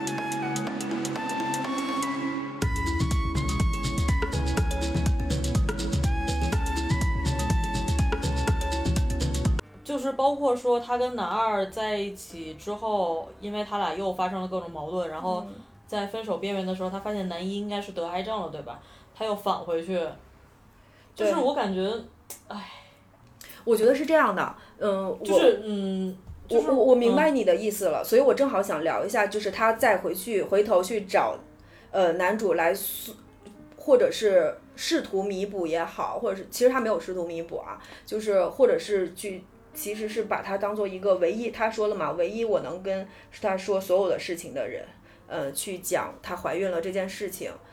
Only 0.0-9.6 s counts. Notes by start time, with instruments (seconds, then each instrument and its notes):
Already playing: ambient pad C#3 F#4 C#5, riser
0.07 flute G#5, closed hi-hat
0.18 kick, mid tom
0.32 closed hi-hat
0.42 flute F#5, mid tom
0.56 kalimba G#3, closed hi-hat
0.67 kalimba C#4, ambient pad E4, kick, mid tom
0.81 kalimba G#4, closed hi-hat, mid tom
0.91 kalimba E4, mid tom
1.05 closed hi-hat, mid tom
1.16 kalimba C#4, flute A5, kick, mid tom
1.29 kalimba G#4, closed hi-hat, mid tom
1.40 kalimba E4, mid tom
1.54 closed hi-hat, mid tom
1.64 kalimba C#4, flute C#6, kick, mid tom
1.78 kalimba G#4, closed hi-hat, mid tom
1.89 kalimba C#4, mid tom
2.02 kalimba G#4, flute B5, closed hi-hat, mid tom
2.62 808-style bass C#2, ambient pad B3 E4 C#5, kalimba C#4, flute B5, kick, cross-stick, closed hi-hat, sub drop, muted conga, high conga, shekere
2.76 kalimba G#4, closed hi-hat
2.86 kalimba E4, muted conga, shekere
3.00 808-style bass C#2, flute C#6, high conga, low conga, shekere
3.11 kick, closed hi-hat, muted conga, shekere
3.25 808-style bass C#2
3.35 flute C#6, mid tom, high conga, low conga, shekere
3.49 kalimba G#3, closed hi-hat, muted conga, shekere
3.59 808-style bass G#1, kick, closed hi-hat, high conga, low conga, shekere
3.73 kalimba G#4, closed hi-hat, muted conga
3.84 high conga, low conga, shekere
3.98 808-style bass C#2, closed hi-hat, muted conga, shekere
4.08 kalimba C#4, flute B5, kick, closed hi-hat, shekere
4.22 kalimba C#4, cross-stick
4.32 808-style bass C#2, kalimba B4, flute G#5, mid tom, muted conga, high conga, shekere
4.47 shekere
4.57 808-style bass C#2, kick, cross-stick, closed hi-hat, muted conga, high conga, shekere
4.71 kalimba C#5, closed hi-hat
4.81 kalimba E4, muted conga, shekere
4.95 808-style bass C#2, high conga, low conga, shekere
5.06 kalimba B3, kick, closed hi-hat, muted conga, shekere
5.20 808-style bass C#2, kalimba C#4
5.30 kalimba B4, mid tom, low conga, shekere
5.44 closed hi-hat, muted conga, shekere
5.55 808-style bass G#1, kalimba G#3, kick, closed hi-hat, mid tom, shekere
5.69 cross-stick, closed hi-hat, muted conga
5.79 kalimba E4, high conga, shekere
5.92 808-style bass C#2, closed hi-hat, mid tom, muted conga, shekere
6.03 flute G#5, kick, closed hi-hat, shekere
6.28 808-style bass C#2, kalimba B4, muted conga, shekere
6.42 kalimba G#4, high conga, shekere
6.52 808-style bass C#2, kalimba C#4, ambient pad F#4, flute A5, kick, cross-stick, closed hi-hat, muted conga, high conga, shekere
6.66 kalimba G#4, closed hi-hat
6.77 kalimba E4, muted conga, shekere
6.90 808-style bass C#2, flute B5, high conga, low conga, shekere
7.01 kick, closed hi-hat, muted conga, shekere
7.15 808-style bass C#2
7.19 flute B5
7.25 flute A5, mid tom, high conga, low conga, shekere
7.39 kalimba G#3, closed hi-hat, muted conga, shekere
7.50 808-style bass G#1, kick, closed hi-hat, high conga, low conga, shekere
7.63 kalimba G#4, closed hi-hat, muted conga
7.74 high conga, low conga, shekere
7.88 808-style bass C#2, closed hi-hat, muted conga, shekere
7.99 kalimba C#4, flute G#5, kick, closed hi-hat, shekere
8.12 kalimba C#4, cross-stick
8.23 808-style bass C#2, kalimba B4, flute A5, mid tom, muted conga, high conga, shekere
8.37 shekere
8.47 808-style bass C#2, kick, cross-stick, closed hi-hat, muted conga, high conga, shekere
8.61 kalimba C#5, closed hi-hat
8.72 kalimba E4, muted conga, shekere
8.85 808-style bass C#2, high conga, low conga, shekere
8.96 kalimba B3, kick, closed hi-hat, muted conga, shekere
9.10 808-style bass C#2, kalimba C#4, closed hi-hat
9.21 kalimba B4, mid tom, low conga, shekere
9.34 closed hi-hat, muted conga, shekere
9.45 808-style bass G#1, kalimba G#3, kick, closed hi-hat, mid tom, shekere